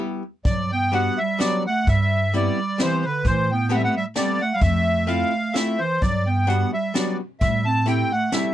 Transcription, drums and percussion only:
0.45 kick, closed hi-hat
0.93 closed hi-hat
1.40 snare, closed hi-hat
1.87 kick, closed hi-hat
2.35 closed hi-hat
2.80 snare, closed hi-hat
3.25 kick, closed hi-hat
3.70 closed hi-hat
4.16 snare, closed hi-hat
4.61 kick, closed hi-hat
5.08 closed hi-hat
5.56 snare, closed hi-hat
6.02 kick, closed hi-hat
6.50 closed hi-hat
6.95 snare, closed hi-hat
7.41 kick, closed hi-hat
7.87 closed hi-hat
8.32 snare, closed hi-hat

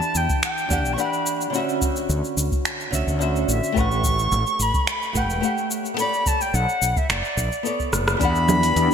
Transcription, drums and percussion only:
0.02 cabasa
0.15 cabasa
0.30 kick, cabasa
0.43 finger snap, cabasa
0.58 cabasa
0.71 kick, cabasa
0.85 cabasa
0.98 cabasa
1.13 cabasa
1.26 cabasa
1.41 cabasa
1.54 cabasa
1.69 cabasa
1.82 kick, cabasa
1.96 cabasa
2.10 cabasa
2.24 cabasa
2.38 cabasa
2.52 kick, cabasa
2.65 finger snap, cabasa
2.80 cabasa
2.93 kick, cabasa
3.08 cabasa
3.21 cabasa
3.36 cabasa
3.49 cabasa
3.64 cabasa
3.76 kick, cabasa
3.91 cabasa
4.04 kick, cabasa
4.19 cabasa
4.32 cabasa
4.47 cabasa
4.60 cabasa
4.74 kick, cabasa
4.87 finger snap, cabasa
5.02 cabasa
5.15 kick, cabasa
5.30 cabasa
5.43 cabasa
5.58 cabasa
5.71 cabasa
5.86 cabasa
5.99 cabasa
6.14 cabasa
6.26 kick, cabasa
6.41 cabasa
6.54 cabasa
6.69 cabasa
6.82 cabasa
6.96 kick, cabasa
7.10 finger snap, cabasa
7.25 cabasa
7.37 kick, cabasa
7.52 cabasa
7.65 cabasa
7.80 kick, cabasa
7.93 cross-stick, cabasa
8.08 cross-stick, cabasa
8.21 kick, open hi-hat, cabasa
8.35 cabasa
8.49 low conga, cabasa
8.63 open hi-hat, cabasa
8.76 open hi-hat, cabasa

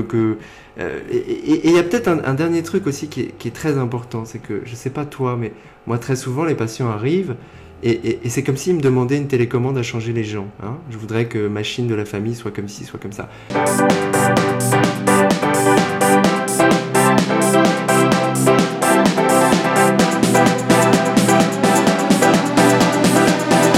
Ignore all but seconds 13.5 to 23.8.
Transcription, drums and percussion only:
13.66 open hi-hat
13.78 closed hi-hat
13.90 kick, snare, closed hi-hat
14.02 closed hi-hat
14.13 open hi-hat
14.25 closed hi-hat
14.37 kick, snare, closed hi-hat
14.49 closed hi-hat
14.60 open hi-hat
14.72 closed hi-hat
14.84 kick, snare, closed hi-hat
14.95 closed hi-hat
15.07 open hi-hat
15.19 closed hi-hat
15.31 kick, snare, closed hi-hat
15.42 closed hi-hat
15.54 open hi-hat
15.66 open hi-hat
15.77 kick, snare, closed hi-hat
15.89 closed hi-hat
16.01 open hi-hat
16.13 closed hi-hat
16.24 kick, snare, closed hi-hat
16.36 closed hi-hat
16.48 open hi-hat
16.60 closed hi-hat
16.71 kick, snare, closed hi-hat
16.95 open hi-hat
17.06 closed hi-hat
17.18 kick, snare, closed hi-hat
17.42 open hi-hat
17.53 closed hi-hat
17.65 kick, snare, closed hi-hat
17.77 closed hi-hat
17.89 open hi-hat
18.00 closed hi-hat
18.12 kick, snare, closed hi-hat
18.24 closed hi-hat
18.35 open hi-hat
18.47 closed hi-hat
18.59 kick, snare, closed hi-hat
18.70 closed hi-hat
18.82 open hi-hat
18.94 closed hi-hat
19.06 kick, snare, closed hi-hat
19.17 closed hi-hat
19.29 open hi-hat
19.41 open hi-hat
19.52 kick, snare
19.64 closed hi-hat
19.76 open hi-hat
19.88 closed hi-hat
19.99 kick, snare, closed hi-hat, cabasa
20.11 closed hi-hat, cabasa
20.23 snare, open hi-hat
20.35 closed hi-hat, cabasa
20.46 kick, snare, closed hi-hat, cabasa
20.58 cabasa
20.70 snare, open hi-hat
20.82 closed hi-hat, cabasa
20.93 kick, snare, closed hi-hat, cabasa
21.05 cabasa
21.17 snare, open hi-hat
21.29 closed hi-hat, cabasa
21.40 kick, snare, closed hi-hat, cabasa
21.52 closed hi-hat, cabasa
21.64 snare, open hi-hat
21.75 closed hi-hat, cabasa
21.87 kick, snare, closed hi-hat, cabasa
21.99 closed hi-hat, cabasa
22.10 snare, open hi-hat
22.22 closed hi-hat, cabasa
22.34 kick, snare, closed hi-hat, cabasa
22.46 closed hi-hat, cabasa
22.57 snare, open hi-hat
22.69 closed hi-hat, cabasa
22.81 kick, snare, closed hi-hat, cabasa
22.92 closed hi-hat, cabasa
23.04 snare, open hi-hat
23.16 open hi-hat, cabasa
23.27 kick, snare, closed hi-hat, cabasa
23.39 closed hi-hat, cabasa
23.51 snare, open hi-hat
23.63 closed hi-hat, cabasa
23.74 kick

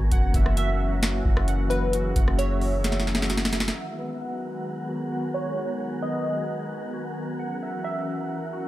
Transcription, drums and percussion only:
0.12 kick, closed hi-hat
0.34 kick, closed hi-hat
0.46 cross-stick
0.57 closed hi-hat
1.03 snare, closed hi-hat
1.25 kick
1.37 cross-stick
1.48 closed hi-hat
1.71 closed hi-hat
1.93 closed hi-hat
2.16 kick, closed hi-hat
2.28 cross-stick
2.39 closed hi-hat
2.61 open hi-hat
2.84 snare, closed hi-hat
2.92 snare
3.00 snare
3.07 snare
3.15 snare
3.22 snare
3.30 snare, closed hi-hat
3.37 snare
3.45 snare
3.53 snare, closed hi-hat
3.60 snare
3.68 snare

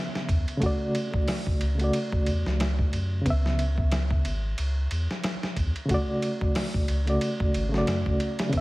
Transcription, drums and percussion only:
0.15 snare
0.29 kick, ride
0.48 ride
0.62 kick, ride
0.95 ride
1.14 kick
1.28 snare, open hi-hat
1.47 kick
1.61 ride
1.79 ride
1.93 ride
2.13 kick
2.26 ride
2.46 snare
2.60 snare, ride
2.79 kick
2.93 ride
3.26 kick, ride
3.46 snare
3.59 ride
3.78 kick
3.92 snare, ride
4.11 kick
4.25 ride
4.58 ride
4.91 ride
5.11 snare
5.24 snare, ride
5.43 snare
5.57 kick, ride
5.76 ride
5.89 kick, ride
6.22 ride
6.41 kick
6.55 snare, open hi-hat
6.74 kick
6.88 ride
7.07 ride
7.21 ride
7.40 kick
7.54 ride
7.74 snare
7.87 snare, ride
8.06 kick
8.20 ride
8.39 snare, ride
8.53 kick, ride

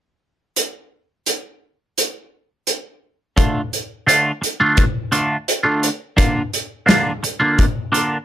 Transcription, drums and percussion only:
0.56 closed hi-hat
1.26 closed hi-hat
1.98 closed hi-hat
2.67 closed hi-hat
3.37 kick, closed hi-hat
3.73 closed hi-hat
4.08 closed hi-hat
4.43 closed hi-hat
4.77 kick, closed hi-hat
5.12 closed hi-hat
5.48 closed hi-hat
5.83 closed hi-hat
6.18 kick, closed hi-hat
6.53 closed hi-hat
6.88 snare, closed hi-hat
7.24 closed hi-hat
7.58 kick, closed hi-hat
7.94 closed hi-hat

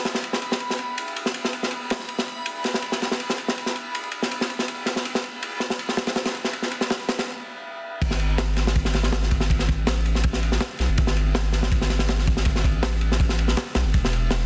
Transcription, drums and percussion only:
0.05 snare, ride
0.15 snare
0.24 ride
0.33 snare
0.42 ride
0.52 snare
0.60 ride
0.70 snare
0.79 ride
0.98 ride
1.08 ride
1.16 ride
1.26 snare
1.34 ride
1.45 snare
1.53 ride
1.63 snare
1.71 ride
1.90 snare, ride
1.99 snare
2.09 ride
2.19 snare
2.28 ride
2.46 ride
2.64 snare, ride
2.74 snare
2.82 ride
2.92 snare
3.02 snare, ride
3.11 snare
3.20 ride
3.30 snare
3.38 ride
3.48 snare
3.58 ride
3.66 snare
3.76 ride
3.95 ride
4.03 ride
4.12 ride
4.22 snare
4.31 ride
4.41 snare
4.50 ride
4.59 snare
4.68 ride
4.86 snare, ride
4.96 snare
5.05 ride
5.15 snare
5.24 ride
5.42 ride
5.60 snare, ride
5.70 snare
5.79 ride
5.89 snare
5.97 snare, ride
6.07 snare, ride
6.16 snare, ride
6.25 snare, ride
6.35 ride
6.44 snare
6.53 ride
6.62 snare
6.71 ride
6.81 snare
6.90 snare, ride
7.00 ride
7.09 snare, ride
7.19 snare, ride
8.02 kick, crash, ride
8.11 snare
8.19 ride
8.38 snare, ride
8.56 snare, ride
8.67 snare
8.75 kick, ride
8.85 snare
8.94 snare, ride
9.03 snare
9.12 snare, ride
9.23 snare
9.31 kick, ride
9.40 snare
9.50 kick, ride
9.59 snare
9.69 kick, ride
9.87 snare, ride
9.96 ride
10.06 ride
10.15 snare
10.23 kick, ride
10.33 snare
10.43 ride
10.52 snare
10.61 snare, ride
10.79 snare, ride
10.98 kick, ride
11.07 snare
11.17 ride
11.35 snare, ride
11.53 snare, ride
11.63 snare
11.72 kick, ride
11.81 snare
11.90 snare, ride
11.99 snare
12.08 snare, ride
12.18 snare
12.27 kick, ride
12.37 snare
12.45 kick, ride
12.56 snare
12.64 kick, ride
12.83 snare, ride
12.92 ride
13.01 ride
13.12 snare
13.20 kick, ride
13.29 snare
13.39 ride
13.48 snare
13.57 snare, ride
13.75 snare, ride
13.94 kick, ride
14.05 snare
14.13 ride
14.31 snare, ride

